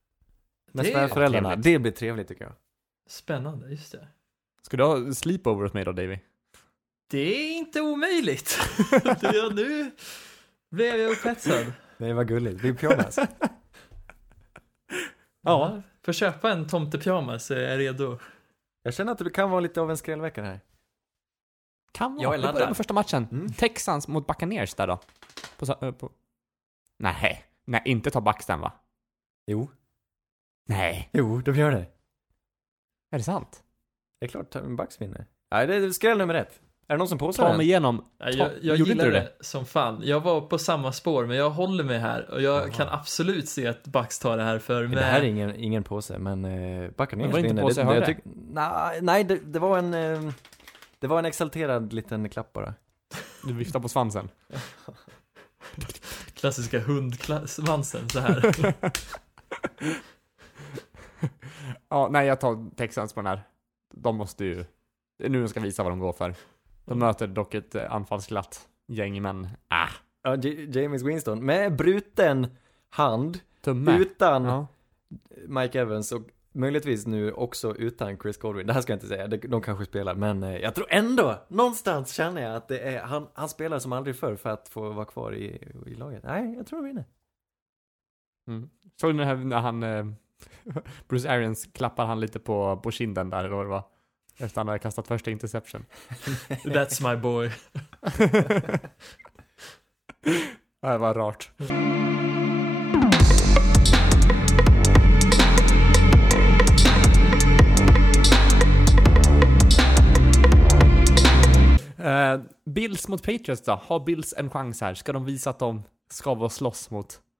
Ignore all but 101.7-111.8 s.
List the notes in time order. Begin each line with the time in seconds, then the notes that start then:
Already playing: D3 A3 D4 F4
102.94 high tom
103.02 mid tom
103.12 snare
103.20 G1 G3, kick, crash
103.30 cross-stick
103.36 D4 A4, closed hi-hat
103.56 F1, cross-stick
103.75 kick, closed hi-hat
103.85 tambourine
103.93 cross-stick, snare
104.12 kick, closed hi-hat
104.22 closed hi-hat
104.30 cross-stick
104.48 closed hi-hat
104.55 A#4
104.59 cross-stick
104.66 G1, kick
104.85 closed hi-hat
104.95 kick, cross-stick
105.03 F1
105.21 closed hi-hat
105.32 cross-stick, tambourine
105.39 snare
105.58 cross-stick, closed hi-hat
105.68 closed hi-hat
105.94 cross-stick, closed hi-hat, tambourine
106.13 G1, kick
106.31 cross-stick, closed hi-hat
106.33 cross-stick
106.36 cross-stick
106.39 cross-stick
106.41 cross-stick
106.43 cross-stick
106.45 cross-stick
106.47 F1, cross-stick
106.60 cross-stick
106.67 kick, closed hi-hat
106.78 tambourine
106.85 snare
106.96 cross-stick
107.04 kick, closed hi-hat
107.14 closed hi-hat
107.33 cross-stick
107.40 closed hi-hat
107.59 G1, kick, cross-stick
107.77 closed hi-hat
107.88 kick
107.95 cross-stick
108.14 G1, closed hi-hat
108.24 tambourine
108.32 cross-stick, snare
108.50 closed hi-hat
108.61 cross-stick, closed hi-hat
108.87 kick, closed hi-hat, tambourine
108.98 cross-stick
109.05 D2 D3, kick
109.16 cross-stick
109.24 closed hi-hat
109.28 A3
109.42 C2, cross-stick
109.60 kick, closed hi-hat
109.71 tambourine
109.79 cross-stick, snare
109.97 F4, kick, closed hi-hat
110.15 cross-stick, closed hi-hat
110.33 closed hi-hat
110.44 cross-stick
110.52 D2, kick
110.70 closed hi-hat
110.81 kick, cross-stick
110.88 C2
111.07 closed hi-hat
111.17 cross-stick, tambourine
111.25 snare
111.43 cross-stick, closed hi-hat
111.54 closed hi-hat